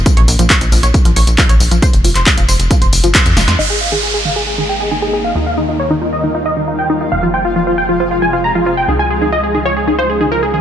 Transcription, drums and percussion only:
0.06 kick loud
0.06 closed hi-hat medium
0.06 tambourine soft
0.17 closed hi-hat medium
0.28 open hi-hat medium
0.28 tambourine medium
0.39 closed hi-hat medium
0.39 tambourine soft
0.50 kick loud
0.50 clap loud
0.50 closed hi-hat medium
0.50 tambourine soft
0.61 closed hi-hat medium
0.61 tambourine soft
0.72 open hi-hat medium
0.72 tambourine medium
0.83 closed hi-hat medium
0.83 tambourine soft
0.94 kick loud
0.94 closed hi-hat medium
0.94 tambourine soft
1.05 closed hi-hat medium
1.05 tambourine soft
1.16 open hi-hat medium
1.16 tambourine medium
1.27 closed hi-hat medium
1.27 tambourine soft
1.38 kick loud
1.38 clap loud
1.38 closed hi-hat medium
1.38 tambourine soft
1.49 closed hi-hat medium
1.49 tambourine soft
1.60 open hi-hat medium
1.60 tambourine medium
1.71 closed hi-hat medium
1.71 tambourine soft
1.82 kick loud
1.82 closed hi-hat medium
1.82 tambourine soft
1.93 closed hi-hat medium
1.93 tambourine soft
2.04 open hi-hat loud
2.04 tambourine medium
2.15 clap soft
2.15 closed hi-hat medium
2.15 tambourine soft
2.26 kick loud
2.26 clap loud
2.26 closed hi-hat medium
2.26 tambourine soft
2.38 closed hi-hat medium
2.38 tambourine soft
2.49 open hi-hat medium
2.49 tambourine medium
2.60 closed hi-hat medium
2.60 tambourine soft
2.71 kick loud
2.71 closed hi-hat medium
2.71 tambourine soft
2.82 closed hi-hat medium
2.82 tambourine soft
2.93 open hi-hat loud
2.93 tambourine medium
3.04 closed hi-hat medium
3.04 tambourine soft
3.15 kick loud
3.15 clap loud
3.15 closed hi-hat medium
3.15 tambourine soft
3.26 closed hi-hat medium
3.26 tambourine soft
3.37 snare medium
3.37 open hi-hat medium
3.37 tambourine medium
3.48 snare medium
3.48 closed hi-hat medium
3.48 tambourine soft

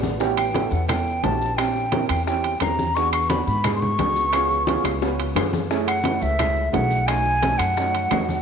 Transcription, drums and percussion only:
0.03 low bongo medium
0.03 high conga medium
0.03 maracas medium
0.20 high bongo medium
0.20 high conga soft
0.20 maracas medium
0.37 high bongo soft
0.37 high conga soft
0.37 high timbale medium
0.37 claves medium
0.37 maracas soft
0.54 high bongo medium
0.54 high conga loud
0.54 high timbale medium
0.54 maracas soft
0.71 high bongo soft
0.71 high conga soft
0.71 maracas medium
0.89 high bongo medium
0.89 high conga soft
0.89 low conga medium
0.89 high timbale loud
0.89 claves medium
0.89 maracas medium
1.06 high conga soft
1.06 maracas soft
1.24 high bongo soft
1.24 low bongo medium
1.24 high conga medium
1.24 high timbale medium
1.24 low timbale medium
1.24 maracas soft
1.41 high bongo soft
1.41 high conga soft
1.41 maracas medium
1.58 high bongo medium
1.58 high conga soft
1.58 high timbale medium
1.58 claves medium
1.58 maracas medium
1.76 high bongo soft
1.76 high conga soft
1.76 maracas soft
1.92 high bongo medium
1.92 high conga loud
1.92 high timbale medium
1.92 maracas soft
2.09 high bongo soft
2.09 high conga soft
2.09 high timbale medium
2.09 claves medium
2.09 maracas medium
2.27 high bongo medium
2.27 high conga soft
2.27 maracas medium
2.44 high conga soft
2.44 high timbale medium
2.44 maracas soft
2.60 high bongo soft
2.60 low bongo medium
2.60 high conga medium
2.60 high timbale medium
2.60 claves medium
2.60 maracas soft
2.79 high bongo soft
2.79 high conga medium
2.79 maracas medium
2.96 high bongo medium
2.96 high conga soft
2.96 maracas medium
3.13 high bongo soft
3.13 high conga soft
3.13 high timbale medium
3.13 claves medium
3.13 maracas soft
3.30 high bongo medium
3.30 high conga loud
3.30 high timbale medium
3.30 maracas soft
3.47 high bongo soft
3.47 high conga soft
3.47 maracas medium
3.64 high bongo medium
3.64 high conga soft
3.64 low conga medium
3.64 high timbale loud
3.64 claves medium
3.64 maracas medium
3.81 high conga soft
3.81 low conga medium
3.81 maracas soft
3.98 high bongo soft
3.98 low bongo medium
3.98 high conga medium
3.98 high timbale medium
3.98 maracas soft
4.16 high bongo soft
4.16 high conga soft
4.16 maracas medium
4.32 high bongo medium
4.32 high conga soft
4.32 high timbale medium
4.32 claves medium
4.32 maracas medium
4.50 high bongo soft
4.50 high conga soft
4.50 maracas soft
4.67 high bongo medium
4.67 high conga loud
4.67 high timbale medium
4.67 maracas soft
4.85 high bongo medium
4.85 high conga soft
4.85 high timbale medium
4.85 claves medium
4.85 maracas medium
5.02 high bongo medium
5.02 high conga soft
5.02 maracas medium
5.18 high conga soft
5.18 high timbale medium
5.18 maracas soft
5.36 low bongo loud
5.36 high conga medium
5.36 high timbale medium
5.36 claves medium
5.36 maracas soft
5.53 low bongo medium
5.53 high conga medium
5.53 maracas medium
5.70 high bongo medium
5.70 high conga soft
5.70 maracas medium
5.87 high bongo soft
5.87 high conga soft
5.87 high timbale medium
5.87 claves medium
5.87 maracas soft
6.04 high bongo medium
6.04 high conga medium
6.04 high timbale medium
6.04 maracas soft
6.21 high bongo soft
6.21 high conga soft
6.21 maracas medium
6.38 high bongo medium
6.38 high conga soft
6.38 low conga medium
6.38 high timbale medium
6.38 claves medium
6.38 maracas medium
6.56 high conga soft
6.56 maracas soft
6.73 high bongo soft
6.73 low bongo medium
6.73 high conga medium
6.73 high timbale medium
6.73 low timbale medium
6.73 maracas soft
6.90 high bongo soft
6.90 high conga soft
6.90 maracas medium
7.08 high bongo medium
7.08 high conga soft
7.08 high timbale medium
7.08 claves medium
7.08 maracas medium
7.25 high bongo soft
7.25 high conga soft
7.25 maracas soft
7.42 high bongo medium
7.42 high conga medium
7.42 high timbale medium
7.42 maracas soft
7.59 high bongo soft
7.59 high conga soft
7.59 high timbale medium
7.59 claves medium
7.59 maracas medium
7.77 high bongo medium
7.77 high conga soft
7.77 maracas medium
7.94 high conga soft
7.94 high timbale medium
7.94 maracas soft
8.11 high bongo soft
8.11 low bongo medium
8.11 high conga medium
8.11 high timbale medium
8.11 low timbale medium
8.11 claves medium
8.11 maracas soft
8.29 high bongo soft
8.29 high conga medium
8.29 maracas medium

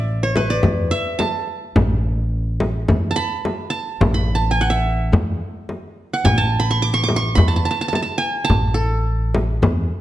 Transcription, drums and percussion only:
0.36 frame drum medium
0.63 frame drum medium
1.20 frame drum medium
1.76 frame drum loud
2.60 frame drum medium
2.88 frame drum medium
3.45 frame drum medium
4.01 frame drum loud
5.13 frame drum medium
5.69 frame drum medium
6.25 frame drum medium
7.09 frame drum medium
7.38 frame drum medium
7.93 frame drum medium
8.50 frame drum medium
9.35 frame drum medium
9.63 frame drum medium

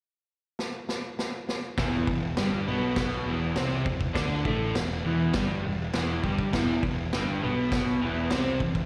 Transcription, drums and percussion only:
0.59 snare medium
0.89 snare medium
1.19 snare medium
1.49 snare medium
1.78 kick loud
1.78 snare loud
1.78 crash medium
2.07 kick medium
2.37 snare loud
2.37 crash medium
2.96 kick loud
2.96 snare loud
2.96 crash medium
3.56 snare loud
3.56 crash medium
3.86 kick medium
4.01 kick medium
4.15 kick loud
4.15 snare loud
4.15 crash medium
4.45 kick medium
4.75 snare loud
4.75 crash medium
5.33 kick loud
5.33 snare loud
5.33 crash medium
5.94 snare loud
5.94 crash medium
6.24 kick medium
6.39 kick medium
6.53 kick loud
6.53 snare loud
6.53 crash medium
6.83 kick medium
7.13 snare loud
7.13 crash medium
7.72 kick loud
7.72 snare loud
7.72 crash medium
8.30 snare loud
8.30 crash medium
8.60 kick medium
8.75 kick medium

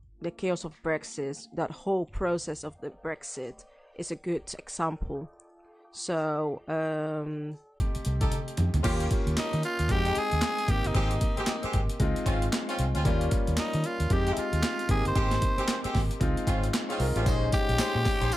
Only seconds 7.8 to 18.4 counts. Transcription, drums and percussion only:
7.95 closed hi-hat soft
8.05 closed hi-hat medium
8.21 kick loud
8.21 closed hi-hat medium
8.32 closed hi-hat medium
8.32 high tom medium
8.48 closed hi-hat medium
8.57 closed hi-hat medium
8.57 mid tom medium
8.74 closed hi-hat medium
8.74 floor tom medium
8.84 kick loud
8.84 closed hi-hat medium
8.84 crash loud
9.00 closed hi-hat medium
9.11 kick medium
9.11 closed hi-hat medium
9.27 closed hi-hat soft
9.37 snare loud
9.37 clap medium
9.37 closed hi-hat medium
9.53 closed hi-hat medium
9.63 closed hi-hat medium
9.79 closed hi-hat medium
9.89 kick medium
9.89 closed hi-hat medium
10.05 closed hi-hat soft
10.15 closed hi-hat medium
10.31 closed hi-hat medium
10.42 snare loud
10.42 clap medium
10.42 closed hi-hat medium
10.58 closed hi-hat medium
10.68 kick loud
10.68 closed hi-hat medium
10.84 closed hi-hat medium
10.95 kick loud
10.95 closed hi-hat medium
11.11 closed hi-hat medium
11.21 kick loud
11.21 closed hi-hat medium
11.37 closed hi-hat soft
11.47 snare loud
11.47 clap medium
11.47 closed hi-hat medium
11.63 closed hi-hat soft
11.73 kick medium
11.73 closed hi-hat medium
11.89 closed hi-hat medium
12.00 kick medium
12.00 closed hi-hat medium
12.16 closed hi-hat medium
12.26 kick medium
12.26 closed hi-hat medium
12.42 closed hi-hat medium
12.53 snare loud
12.53 clap medium
12.53 closed hi-hat medium
12.69 closed hi-hat medium
12.79 closed hi-hat medium
12.95 closed hi-hat medium
13.05 kick loud
13.05 closed hi-hat medium
13.21 closed hi-hat medium
13.31 kick medium
13.31 closed hi-hat medium
13.47 closed hi-hat medium
13.57 snare loud
13.57 clap loud
13.57 closed hi-hat medium
13.73 closed hi-hat medium
13.84 closed hi-hat medium
14.00 closed hi-hat medium
14.10 kick loud
14.10 closed hi-hat medium
14.27 closed hi-hat medium
14.37 closed hi-hat medium
14.53 closed hi-hat medium
14.63 snare loud
14.63 clap loud
14.63 closed hi-hat medium
14.79 closed hi-hat medium
14.89 kick loud
14.89 closed hi-hat medium
15.05 closed hi-hat medium
15.15 kick loud
15.15 closed hi-hat medium
15.31 snare medium
15.31 closed hi-hat medium
15.42 kick medium
15.42 closed hi-hat medium
15.58 closed hi-hat medium
15.68 snare loud
15.68 clap loud
15.68 closed hi-hat medium
15.84 closed hi-hat medium
15.95 kick medium
15.95 snare medium
15.95 open hi-hat medium
16.11 closed hi-hat medium
16.21 kick medium
16.21 closed hi-hat medium
16.37 closed hi-hat medium
16.47 kick medium
16.47 closed hi-hat medium
16.64 closed hi-hat medium
16.74 snare loud
16.74 clap loud
16.74 closed hi-hat medium
16.90 closed hi-hat medium
17.00 open hi-hat medium
17.16 closed hi-hat medium
17.26 kick loud
17.26 closed hi-hat medium
17.26 tambourine medium
17.52 kick loud
17.52 closed hi-hat medium
17.52 tambourine medium
17.69 closed hi-hat medium
17.79 snare loud
17.79 clap loud
17.79 closed hi-hat medium
17.79 tambourine loud
18.05 kick medium
18.05 snare medium
18.05 open hi-hat medium
18.05 tambourine medium
18.21 closed hi-hat medium
18.32 closed hi-hat medium
18.32 tambourine medium

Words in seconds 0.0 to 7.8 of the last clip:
the chaos of Brexit, that whole process of the Brexit, is a good example. So um,